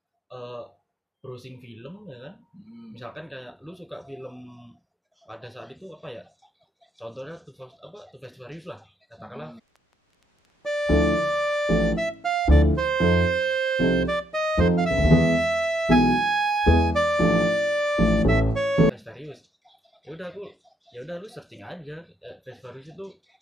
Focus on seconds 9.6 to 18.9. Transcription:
10.65 D5
10.89 D2 D3 F3 D4 E4 A4
11.69 A1 A2 F3 D4 E4 A4
11.97 E5
12.25 F5
12.48 D2 D3 F3 D4 E4 A4 D5
12.77 C5
13.00 F2 F3 C4 D#4 A4
13.79 C2 C3 F3 C4 D#4 A4
14.08 D5
14.34 D#5
14.58 F2 F3 C4 D#4 A4 C5
14.78 F5
14.86 E5
14.90 C#2
14.97 D2
15.03 D#2
15.10 E2 E3 G#3 B3 G#4
15.89 B1 B2 E3 G#3 B3 G#4 G#5
16.66 E2 E3 G#3 B3 G#4
16.95 D5
17.19 A1 A2 F3 A3 D4 A4
17.98 A1 A2 F3 A3 D4 A4
18.24 A1 A2 E3 A3 C#4 A4
18.28 E5
18.56 C#5
18.78 E1 E2 E3 A3 C#4 A4

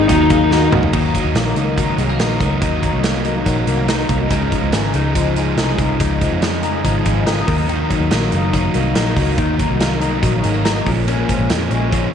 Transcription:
Already playing: G#2 G#3 C4 D#4 G#4
0.08 D#2 D#3 F#3 A#3 D#4 F#4, kick, closed hi-hat
0.29 D#2 F#3 A#3 D#4 G#4, kick, closed hi-hat
0.50 D#3 F#3 A#3 D#4 F#4, snare
0.71 C#2 F#3 A#3 D#4 F#4, mid tom
0.83 floor tom
0.93 D#2 D#3 F#3 A#3 D#4, kick, crash
1.14 F#3 A#3 D#4, kick, closed hi-hat
1.25 D#2
1.35 A#1 D#3 F#3 A#3 D#4, snare, closed hi-hat
1.55 C#2 F#3 A#3 D#4, closed hi-hat
1.77 D#3 F#3 A#3 D#4, kick, closed hi-hat
1.98 C2 F#3 G#3 A#3 D#4, closed hi-hat
2.09 A#3
2.19 A#1 D#3 F#3 A#3 D#4, snare, closed hi-hat
2.39 C#2 F#3 A#3 D#4, kick, closed hi-hat
2.60 D#2 D#3 F#3 A#3 D#4, kick, closed hi-hat
2.82 F#3 A#3 D#4, kick, closed hi-hat
2.94 C2
3.03 D#3 F#3 A#3 D#4, snare, closed hi-hat
3.24 F#3 A#3 D#4, closed hi-hat
3.45 A#1 D#3 F#3 A#3 D#4, kick, closed hi-hat
3.66 C2 F#3 A#3 D#4, closed hi-hat
3.87 D#3 F#3 A#3 D#4, snare, closed hi-hat
4.09 C2 F#3 A#3 D#4, kick, closed hi-hat
4.29 C#2 C#3 F3 G#3 D#4, kick, closed hi-hat
4.51 F3 G#3 D#4, kick, closed hi-hat
4.62 C#2
4.72 G#1 C#3 F3 G#3 D#4, snare, closed hi-hat
4.93 C#2 F3 G#3 D#4, closed hi-hat
5.14 C#3 F3 G#3 D#4, kick, closed hi-hat
5.36 F3 G#3 D#4, closed hi-hat
5.57 C2 C#3 F3 G#3 D#4, snare, closed hi-hat
5.78 C2 F3 G#3 D#4, kick, closed hi-hat
5.99 C#2 C#3 F3 G#3 D#4, kick, closed hi-hat
6.21 F3 G#3 D#4, kick, closed hi-hat
6.32 F2
6.41 C#3 F3 G#3 D#4, snare, closed hi-hat
6.63 F3 G#3 D#4, closed hi-hat
6.84 G#1 C#3 F3 G#3 D#4, kick, closed hi-hat
7.05 G#1 F3 G#3 D#4, kick, closed hi-hat
7.26 C#3 F3 G#3 D#4, snare, closed hi-hat
7.47 D#2 D#3 F#3 A#3 D#4, kick, open hi-hat
7.68 D#3 F#3 A#3 D#4, closed hi-hat
7.90 F#3 A#3 D#4, kick, closed hi-hat
8.00 D#2
8.11 A#1 D#3 F#3 A#3 D#4, snare, closed hi-hat
8.31 F#1 F#3 A#3 D#4, closed hi-hat
8.53 D#3 F#3 A#3 D#4, kick, closed hi-hat
8.74 C2 F#3 A#3 D#4, closed hi-hat
8.94 A#1 D#3 F#3 A#3 D#4, snare, closed hi-hat
9.16 C#2 F#3 A#3 D#4, kick, open hi-hat
9.37 D#2 D#3 F#3 A#3 D#4, kick, closed hi-hat
9.59 F#3 A#3 D#4, kick, closed hi-hat
9.70 C2
9.80 D#3 F#3 A#3 D#4, snare, closed hi-hat
10.01 F#3 A#3 D#4, closed hi-hat
10.22 A#1 D#3 F#3 A#3 D#4, kick, closed hi-hat
10.43 G#1 F#3 G#3 A#3 D#4, closed hi-hat
10.54 A#3
10.65 D#3 F#3 A#3 D#4, snare, closed hi-hat
10.86 A#1 A#2 F3 G#3 C#4, kick, open hi-hat
11.07 A#2 F3 G#3 C#4, closed hi-hat
11.28 F3 G#3 C#4, kick, closed hi-hat
11.39 A#1
11.50 F2 A#2 F3 G#3 C#4, snare, closed hi-hat
11.70 A#1 F3 G#3 C#4, closed hi-hat
11.92 A#2 F3 G#3 C#4, kick, closed hi-hat

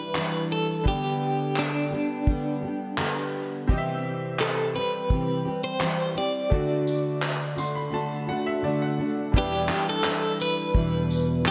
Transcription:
Already playing: E3 G3 D4 E4 G4 B4 E5
0.14 E3 G3 D4 E4, clap
0.52 A4
0.84 D3 G3 B3 G4, kick
0.88 G4 D5
1.57 D4, clap
1.90 G3 B3 G4
2.27 D3 G3 B3 G4, kick
2.62 G3 B3 G4
2.97 D3 G3 B3 G4, clap
3.67 C3 E3 G3 C4 G4 D#5, kick
3.78 E5
4.40 A4, clap
4.74 G3 C4 G4 B4
5.09 C3 E3 G3 C4 G4, kick
5.45 G3 C4 G4
5.64 C5
5.80 E3 G3 C4 G4, clap
6.15 G3 C4 G4 D5
6.50 D3 A3 D4 F#4, kick
6.54 D5
6.87 tambourine
7.23 clap
7.57 A3 D4 F#4 C6, tambourine
7.75 B5
7.92 D3 A3 D4 F#4 A5
8.28 A3 D4 F#4 F#5
8.46 E5
8.63 D3 A3 D4 F#4 D5
8.82 F#5
8.98 A3 D4 F#4
9.32 E2 B2 E3 G3 D4 E4, kick
9.36 G4 B4
9.68 E3 G3 D4 E4, clap, tambourine
9.89 A4
10.03 E3 G3 D4 E4, clap
10.40 B4, tambourine
10.73 E2 B2 E3 G3 D4 E4, kick
11.10 tambourine
11.44 E3 G3 D4, clap

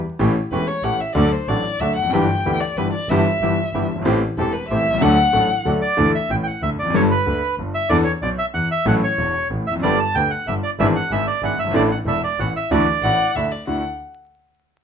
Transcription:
0.19 A1 A2 E3 A3 C#4 G4
0.51 E1 E2 E3 A3 C#4 G4 B4
0.67 C#5
0.83 A1 A2 E3 A3 C#4 G4 F#5
1.00 E5
1.15 D2 D3 F#3 A3 D4 F#4 A4 D5
1.32 C5
1.48 A1 A2 F#3 A3 D4 F#4 A4 D5
1.80 D2 D3 F#3 A3 D4 F#4 A4 E5
1.96 F1 F#5
2.02 E2 F2
2.10 G1 F#2 G2 E3 B3 D4 E4 G4 G5
2.14 G4
2.45 D2 D3 E3 B3 D4 E4 G4
2.60 D5
2.77 G1 G2 E3 B3 D4 E4 G4 B4
2.93 D5
3.09 G1 G2 E3 G3 B3 E4 G4 E5
3.41 G1 G2 E3 G3 B3 E4 G4
3.73 G1 G2 E3 G3 B3 E4 G4
3.90 G1
3.95 F#1 G1
4.02 G#1 A1 A2 E3 A3 C4 G4
4.06 G4
4.38 E1 E2 E3 A3 C4 G4 A4
4.53 B4
4.69 A1 A2 E3 A3 C4 G4 E5
4.86 C2
4.91 B1 C2
4.98 C#2 D2 F#3 D4
5.02 D2 D3 A3 D4 F#4 A4 F#5
5.33 A1 A2 F#3 A3 D4 F#4 A4
5.65 D2 D3 F#3 A3 D4 F#4 A4
5.82 D5
5.97 D2 D3 E3 A3 D4 A4
6.15 E5
6.30 A1 A2 G5
6.43 F#5 G5
6.62 D2 D3 E5
6.78 F1 D5
6.82 E2
6.86 F2 F#2
6.94 G1 G2 G3 B3 D4 A4 C#5
7.11 B4
7.26 D2 D3
7.58 G1 G2
7.74 E5
7.89 E2 E3 B3 D4 A4 D5
8.04 C#5
8.22 B1 B2 D5
8.38 E5
8.54 E2 E3 F#5
8.71 E5
8.86 A1 A2 F#3 C#4 E4 A4 F#5
9.03 C#5
9.18 E1 E2
9.50 A1 A2
9.67 F1 E5
9.71 E2 F2
9.79 G1 F#2 A3 B3 D5
9.83 G2 G3 B3 D4 G4 A4
10.00 A5
10.15 D2 D3 A3 B3 G4 G5
10.31 F#5
10.47 G1 G2 A3 B3 G4 E5
10.63 D5
10.78 G#1 G#2 E3 B3 D4 E4 G#4 E5
10.96 F#5
11.11 G#1 G#2 D4 E4 G#4 E5
11.27 D5
11.42 G#1 G#2 D4 E4 G#4 F#5
11.58 G1 E5
11.64 F#1 G1
11.71 G#1 A1 A2 E3 A3 D4 A4
11.75 E4 A4 D5
11.91 F#5
12.06 E1 E2 D4 E4 A4 E5
12.24 D5
12.39 A1 A2 B3 C#4 A4 F#5
12.56 E5
12.71 D2 D3 E3 A3 D4 E4 F#4 D5
13.02 A1 A2 D4 E4 F#4 F#5
13.35 D2 D3 D4 E4 F#4 E5
13.51 D5
13.67 D2 D4 E4 F#4 F#5

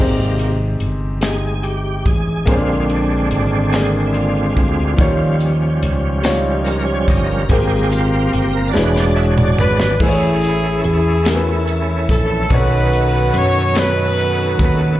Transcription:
Already playing: G#1 C3 G#3 A#3 D#4 G4
0.00 C5
0.39 closed hi-hat
0.80 G1, closed hi-hat
1.21 G#3 D#4 G4 G#4 D#5, snare, closed hi-hat
1.63 G4, closed hi-hat
2.05 A1 G#4, kick, closed hi-hat
2.46 A#1 A#2 D3 G#3 A#3 C4 C#4 F4 G#4 C5, kick, closed hi-hat
2.54 D4
2.90 D4, closed hi-hat
3.31 G#1 D4, closed hi-hat
3.72 A#3 D4 G#4 D5, snare, closed hi-hat
4.07 E4
4.14 F4, closed hi-hat
4.57 D2, kick, closed hi-hat
4.97 D#2 D#3 F3 G3 C#4 D#4 F4, kick, closed hi-hat
5.01 G3 C#5
5.40 closed hi-hat, tambourine
5.83 C#2, closed hi-hat
6.22 G3 D#4 F4 C#5, snare, closed hi-hat, tambourine
6.64 A#4, closed hi-hat, tambourine
6.85 C#5
7.08 G1 D#5, kick, closed hi-hat, tambourine
7.27 A#4
7.49 G#1 A#2 G#3 A#3 C4 G4 G#4 A#4, kick, closed hi-hat
7.92 F4, closed hi-hat, tambourine
8.32 G1 G4, closed hi-hat
8.53 A#4
8.68 D5
8.73 E1 E3 F#3 G#3 D4 E4 B4, snare, tambourine
8.78 B4
8.94 D5, snare
9.16 E5, tambourine
9.38 D5, mid tom
9.59 G#1 B4, floor tom, tambourine
9.80 snare
9.99 A1 A2 E3 A3 C#4 E4 G#4 C5, kick, crash
10.04 G#4
10.08 C#5
10.42 closed hi-hat, tambourine
10.84 E2 C#4 E4 G#4, closed hi-hat
11.25 A3 E4 G#4 A#4, snare, closed hi-hat, tambourine
11.35 B4
11.67 closed hi-hat, tambourine
12.09 A#1 A4, kick, closed hi-hat, tambourine
12.49 B1 B2 D#3 B3 C#4 D#4 F#4 A4, kick, closed hi-hat
12.53 B4 C#5
12.93 closed hi-hat, tambourine
13.34 F#2 C#5, closed hi-hat
13.75 B3 D#4 F#4 A4 B4 C#5, snare, closed hi-hat, tambourine
13.79 B4
14.17 closed hi-hat, tambourine
14.59 D#2 B4, kick, closed hi-hat, tambourine
14.63 B4

